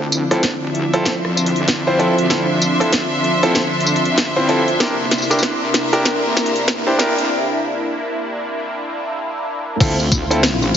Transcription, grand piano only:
0.31 C4 E4 F4 A4
0.94 C4 E4 F4 A4
1.87 C4 E4 F4 C5
1.99 C4 E4 F4 A4
2.30 C4 E4 F4 A4
2.80 C4 E4 F4 A4
3.43 C4 E4 F4 A4
4.36 C4 E4 F4 C5
4.49 C4 E4 F4 A4
4.80 D4 E4 G4 A#4
5.30 D4 E4 G4 A#4
5.93 D4 E4 G4 A#4
6.87 D4 E4 G4 C5
6.99 D4 E4 G4 A#4
9.80 C4 E4 F4 A4
10.30 C4 E4 F4 A4

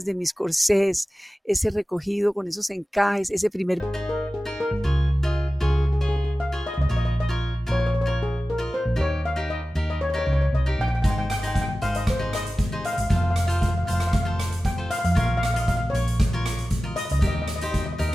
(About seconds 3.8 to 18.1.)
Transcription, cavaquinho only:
3.94 D#4 G#4 D#5
4.45 D#4 G#4 A#4
4.84 F4 G#4 C#5
5.23 F4 G#4 D#5
5.60 F4 G#4 C#5
6.01 F4 G#4 C#5
6.52 F4 G#4 C#5
6.89 F4 A#4 C#5
7.29 F4 A#4 C#5
7.67 F4 A#4 C#5
8.06 F4 A#4 C#5
8.58 F4 A#4 D#5
8.96 D#4 G4 A#4
9.36 D#4 G4 A#4
9.75 D#4 G4 A#4
10.14 D#4 G4 A#4
10.66 D#4 G4 A#4
11.04 D#4 G#4 C5
11.43 D#4 G#4 C5
11.82 D#4 G#4 C5
12.19 D#4 G#4 C5
12.72 D#4 G#4 C5
13.10 F4 A4 C5
13.48 F4 A4 C5
13.87 F4 A4 C5
14.25 F4 A4 C5
14.78 F4 A4 C5
15.15 F4 A#4 C#5
15.56 F4 A#4 D#5
15.95 F4 A#4 C#5
16.33 F4 A#4 C#5
16.84 F4 A#4 D#5
17.21 D#4 G4 A#4
17.62 D#4 G4 C5
17.98 D#4 G4 A#4

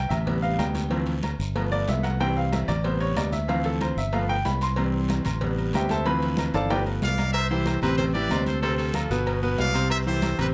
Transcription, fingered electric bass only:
0.10 A1
0.59 D2
1.39 G1
1.89 C2
2.68 A1
3.17 D2
3.97 G1
4.45 C2
5.26 A1
5.74 D2
6.54 G1
7.02 C2
7.82 A1
8.31 D2
9.10 G1
9.59 C2
10.39 A1

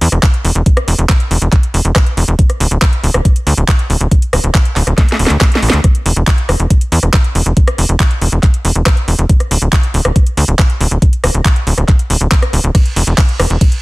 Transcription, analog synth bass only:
0.01 E2
0.12 E1
0.45 E1
0.55 E1
0.88 E1
0.99 E1
1.31 E1
1.42 E1
1.74 E1
1.85 E1
2.17 E1
2.28 E1
2.60 D1
2.71 D1
3.04 D1
3.14 D1
3.47 D2
3.58 D1
3.90 D1
4.01 D1
4.33 D1
4.44 D1
4.76 D1
4.87 D1
5.19 D1
5.30 D2
5.63 A1
5.73 D2
6.06 E1
6.17 E1
6.49 E1
6.60 E1
6.92 E2
7.03 E1
7.35 E1
7.46 E1
7.78 E1
7.89 E1
8.22 E1
8.32 E1
8.65 E1
8.76 E1
9.08 E1
9.19 E1
9.51 D1
9.62 D1
9.94 D1
10.05 D1
10.37 D2
10.48 D1
10.81 D1
10.91 D1
11.24 D1
11.34 D1
11.67 D1
11.78 D1
12.10 D1
12.21 D1
12.53 D1
12.64 D1
12.96 E1
13.07 E1
13.40 E1
13.50 E1

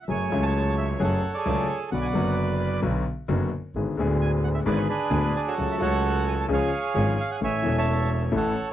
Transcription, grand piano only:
0.08 F#2 F#3 A3 C#4 G#4
0.30 C#2 C#3 F#3 G#3 A3 C#4
0.99 F#2 F#3 A3 C#4 G#4
1.46 C#2 C#3 F#3 A3 C#4 G#4
1.92 B1 B2 D3 F#3 B3 F#4
2.13 F#1 F#2 D3 F#3 B3
2.17 F#4
2.82 B1 B2 D3 F#3 B3 F#4
3.28 F#1 F#2 D3 F#3 B3 F#4
3.75 G#1 G#2 D3 G#3 B3 G#4
3.97 D1 D2 D3 G#3 B3 G#4
4.66 G#1 G#2 D3 G#3 B3 G#4
5.10 D1 D2 D3 G#3 B3 G#4
5.58 C#2 C#3 F#3 A3 C#4 A4
5.78 C#2 C#3 F#3 A3 C#4
5.83 A4
6.48 C#2 C#3 F3 G#3 C#4 G#4
6.94 G#1 G#2 F3 G#3 C#4 G#4
7.41 A1 A2 E3 A3 C#4 A4
7.62 E1 E2 E3 A3 C#4
7.67 A4
8.32 A1 A2 E3 A3 C#4 A4

